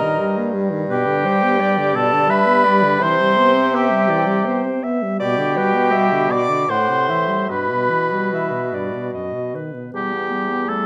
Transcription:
Already playing: G2 A#4 D#5 A#5
0.02 D#3
0.19 G3
0.37 A#3
0.54 G3
0.72 D#3
0.89 B2 G4 B4 G5
1.07 D3
1.25 G3 C5
1.43 B3
1.60 G3 D5
1.78 D3
1.94 B2 A4 A5
2.13 D3
2.29 G3 B4 E5 B5
2.47 B3
2.64 G3 D5
2.83 D3
2.99 C3 E3 C5 C6
3.20 G3
3.37 B3
3.54 C4
3.72 B3 G4 E5
3.77 G5
3.90 G3
4.09 E3 D5
4.27 G3
4.46 B3 C5
4.64 C4
4.83 B3 E5
5.02 G3
5.20 B2 G4 D5 G5
5.39 D3
5.57 G3 B4
5.74 B3
5.92 G3 E5
6.11 D3
6.29 B2 D5 D6
6.49 D3
6.68 A2 C5 F#5 C6
6.89 C3
7.09 E3 E5
7.29 G3
7.49 G2 B2 B4 B5
7.70 B2
7.90 E3
8.12 G3
8.32 E3 E5
8.51 B2
8.72 G2 D5
8.93 B2
9.13 F#2 D#5
9.34 B2
9.55 D#3 B4
9.74 B2
9.93 E2 G3 B3 G4 E5
10.12 B3 G5
10.32 G3 E5
10.50 B3 G5
10.68 G3 A3 A4 E5

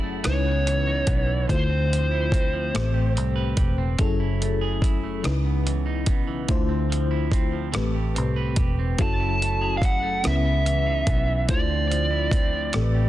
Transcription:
Already playing: F#1 F#3 C#4 E4 G#4 A4
0.03 A3
0.24 C#2 C#3 C#4 D#4 E4 B4 C#5, cross-stick, closed hi-hat
0.45 B3
0.65 E3, closed hi-hat
0.87 D#4
1.07 B1 B3, kick, closed hi-hat
1.27 E3
1.48 D2 D3 A3 E4 F4 C5, kick, closed hi-hat
1.52 C5
1.70 C4
1.89 F3, closed hi-hat
2.11 E4
2.32 C4, kick, closed hi-hat
2.53 F3
2.74 A1 A2 A3 B3 G4 C5, cross-stick, closed hi-hat
2.81 C4
2.94 G4
3.15 C2 C4, closed hi-hat
3.36 B4
3.57 E1 G4, kick, closed hi-hat
3.78 C4
3.99 F#1 F#3 C#4 E4 G#4 A4, kick, closed hi-hat
4.20 E4
4.41 A3, closed hi-hat
4.61 G#4
4.82 E4, kick, closed hi-hat
5.03 A3
5.23 C#2 C#3 C#4 D#4 E4 B4, cross-stick, closed hi-hat
5.45 B3
5.66 E3, closed hi-hat
5.86 D#4
6.06 B1 B3, kick, closed hi-hat
6.27 E3
6.48 D2 D3 A3 E4 F4 C5, kick, closed hi-hat
6.69 C4
6.90 F3, closed hi-hat
7.11 E4
7.31 C4, kick, closed hi-hat
7.52 F3
7.72 A1 A2 A3 C4 G4 B4, cross-stick, closed hi-hat
7.95 G4
8.15 C2 C4, closed hi-hat
8.36 B4
8.56 E1 G4, kick, closed hi-hat
8.79 C4
8.98 F#1 F#3 C#4 E4 F#4 A4 A5, kick, closed hi-hat
9.20 E4
9.41 A3, closed hi-hat
9.61 G#4
9.77 F5
9.82 E4 F#5, kick, closed hi-hat
10.03 A3
10.23 C#2 C#3 B3 C#4 E4 B4, cross-stick, closed hi-hat
10.27 E5
10.45 B3
10.65 E3, closed hi-hat
10.86 D#4
11.07 B1 B3, kick, closed hi-hat
11.28 E3
11.48 D2 D3 A3 E4 F4 C5 D5, kick, closed hi-hat
11.69 C4
11.90 F3, closed hi-hat
12.11 E4
12.31 C4, kick, closed hi-hat
12.53 F3
12.73 A1 A2 A3 C4 G4 A4, cross-stick, closed hi-hat
12.82 B4
12.95 G4

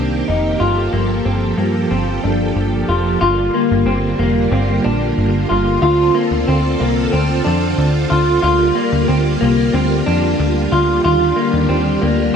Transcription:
Already playing: C2 D#3 A#3 C4 D4 G4
0.28 F1 D#4
0.60 G1 F3 F4 A4
0.93 G1 A#3
1.25 G1 C4
1.58 G2 A#3
1.91 G1 C4
2.24 G1 D4
2.56 G1
2.89 F1 F4
3.21 G1 D3 G3 A#3 F4
3.54 A#3
3.71 G1
3.86 G1 C4
4.19 F1 A#3
4.52 G1 C4
4.84 A#1 D4
5.18 G1
5.49 G1 F4
5.81 D2 C4 F4 A4
6.15 A#3
6.31 D2
6.48 D2 C4
6.80 C2 A#3
7.12 D2 C4
7.45 F2 D4
7.78 D2
8.10 D2 F4
8.41 D2 G3 A#3 F4
8.75 A#3
8.92 D2
9.08 D2 C4
9.41 C2 A#3
9.73 D2 C4
10.06 F2 D4
10.39 D2
10.72 D2 F4
11.03 D#2 D3 G3 D4 F4
11.36 A#3
11.53 D#2
11.69 D#2 C4
12.02 D2 A#3

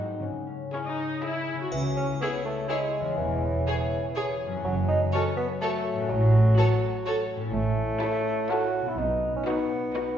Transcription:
Already playing: G#2 D#4 D#5
0.00 F#4
0.22 C#3 C#5
0.47 C#4
0.72 C#4 E4 G#4
0.85 D#4
0.97 C#5
1.22 E4 G#4 E5
1.47 G#4
1.53 C#3
1.58 C#4 F#4
1.62 E4
1.67 G#4
1.71 C#2 C#3 E3 E4 C#5, triangle
1.97 C#4
2.21 B3 E4 G#4 C#5
2.45 A3
2.69 G#3 E4 G#4 C#5
3.00 E2
3.05 C#4
3.10 G#4
3.18 E1 E2 E3
3.67 G#4 C#5
4.16 G#4 C#5
4.47 F#2
4.51 C#4
4.55 F#4
4.60 F#4 A4 C#5
4.64 F#1 F#2 F#3
4.88 D#4
5.13 C#4 F#4 A4 C#5
5.37 B3
5.61 A3 F#4 A4 C#5
5.92 A2
5.97 C#4
6.01 F#4
6.06 F#3 A4
6.10 A1 A2
6.57 F#4 A4 C#5
7.06 F#4 A4 C#5
7.36 A2
7.40 C#4
7.45 E4
7.50 A3 E4 A4 C#5
7.54 A1 A2
8.02 E4 A4 C#5
8.50 E4 F#4 A4 C#5
8.81 B2
8.86 B3 E4
8.90 D#4
8.95 B2 D#4 F#4 B4
8.99 B1
9.36 C#4
9.46 B3 D#4 F#4 B4
9.94 D#4 F#4 B4

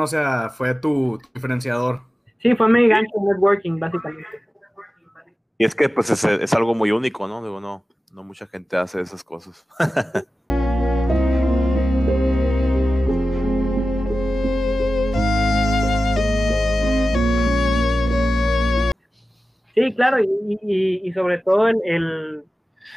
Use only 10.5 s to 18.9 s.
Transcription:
Already playing: A#1 A#2 F3 A#3 C#4 F4 A#4 C#5 F5 G5
10.78 C#4 A#4
11.10 C2 C4 D#4 G4 C5 D#5
11.43 A#3 F4
11.75 C4 D#4
12.07 C4 G4 C5
12.41 A#4
12.73 G4
13.07 F1 F2 G#3 C4 G#4
13.43 G#3
13.77 C4
14.09 G#4 C5
14.44 C4
14.80 G#4
15.14 G#1 G#2 G#3 C4 G#4 C5 F5
15.50 G#3
15.83 C5
16.16 A#3 G#4 D#5
16.48 G#3 C5
16.80 C4
17.12 A#1 A#2 A#3 F4 C#5
17.45 G#3 C#4
17.76 A#3 A#4
18.11 C#5
18.45 A#4
18.77 F4

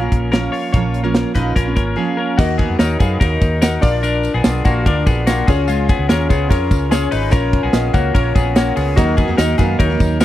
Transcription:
Already playing: C#4 A#4
0.01 A#3 C#4 F4
0.12 A#1, kick, closed hi-hat
0.32 F3 A#3 C#4 F4 A#4, snare, closed hi-hat
0.52 F4 C#5, open hi-hat
0.73 A#1 A#2 F3 A#3 C#4 F4 C#5, kick, closed hi-hat
0.94 closed hi-hat
1.04 A#2 F3 A#3 C#4 F4 A#4
1.15 snare, closed hi-hat
1.34 A#1 A#2 F3 A#3 C#4 D#4 F4 B4, kick, closed hi-hat
1.56 A#1 C#4 A#4, kick, closed hi-hat
1.65 A#3 C#4 F4
1.76 G#1 C#4 A#4, kick, closed hi-hat
1.96 F3 A#3 C#4 F4 G#4
2.17 C#4 A#4
2.38 D#2 A#3 D#4 F#4 A#4 D#5, kick, crash, tambourine
2.58 B3 G#4, kick, ride
2.70 F2
2.79 D#2 D#4 F#4 A#4 C#5, snare, ride, tambourine
3.00 F#2 B3 D#4 F#4 G#4 A#4 F5, kick, ride, tambourine
3.20 D#2 D#4 F#4 A#4 D#5, kick, ride, tambourine
3.41 D#2, kick, ride, tambourine
3.61 D#4 F#4 A#4 F#5, snare, ride, tambourine
3.81 A#1 D4 F4 A#4 D5, kick, open hi-hat, ride, tambourine
4.03 D4 A#4, hi-hat pedal, ride, tambourine
4.23 ride, tambourine
4.34 A#1 B3 G#4
4.44 B1 D4 F4 A#4 D5, snare, ride, tambourine
4.65 A#1 A#3 D4 F4 F#4 A#4 F5, kick, ride, tambourine
4.86 D2 D4 F4 A#4 D5, kick, ride
5.06 A#1 B3 G#4, kick, ride, tambourine
5.27 A#3 D4 F4 F#4 A#4 F5, snare, ride, tambourine
5.47 C#2 C#4 F4 G#4 C#5, kick, tambourine, crash
5.68 G#3 F4, hi-hat pedal, ride, tambourine
5.89 B3 G#4, kick, ride, tambourine
5.99 C#2
6.09 D#2 C#4 F4 G#4 A#4 C#5, snare, ride, tambourine
6.28 C#2 B3 C#4 F4 G#4 C#5, kick, ride, tambourine
6.49 F2 C#4 F4 G#4 A#4 C#5, kick, ride, tambourine
6.71 C#2, kick, ride, tambourine
6.90 C#4 F4 G#4 C#5, snare, ride, tambourine
7.11 G#1 D#4 B4, open hi-hat, ride, tambourine
7.30 A#1 C#4 F4 A#4 C#5, kick, hi-hat pedal, ride, tambourine
7.53 kick, ride
7.63 B1 B3 G#4
7.73 A#1 C#4 F4 A#4 D#5, snare, ride, tambourine
7.94 C#2 A#3 C#4 F4 F#4 A#4 C#5, kick, ride, tambourine
8.14 A#1 C#4 F4 A#4 C#5, kick, ride
8.35 A#1 B3 G#4, kick, ride, tambourine
8.56 A#3 C#4 F4 F#4 A#4 C#5, snare, ride, tambourine
8.76 C#2 B3 G#4, open hi-hat, ride, tambourine
8.96 D#2 D#3 F#3 A#3 D#4 F#4 A#4 D#5, kick, hi-hat pedal, ride, tambourine
9.17 B3 G#4, kick, ride, tambourine
9.28 F2 F#3 A#3 D#4
9.38 D#2 D#4 F#4 A#4 D#5, snare, ride, tambourine
9.58 F#2 D#3 F#3 A#3 B3 D#4 F#4 G#4 A#4 F5, kick, ride, tambourine
9.79 D#2 D#4 F#4 A#4 C#5, kick, ride
9.90 F#3 A#3 D#4
10.00 D#2, kick, ride, tambourine
10.20 D#3 D#4 F#4 A#4 D#5, snare, ride, tambourine

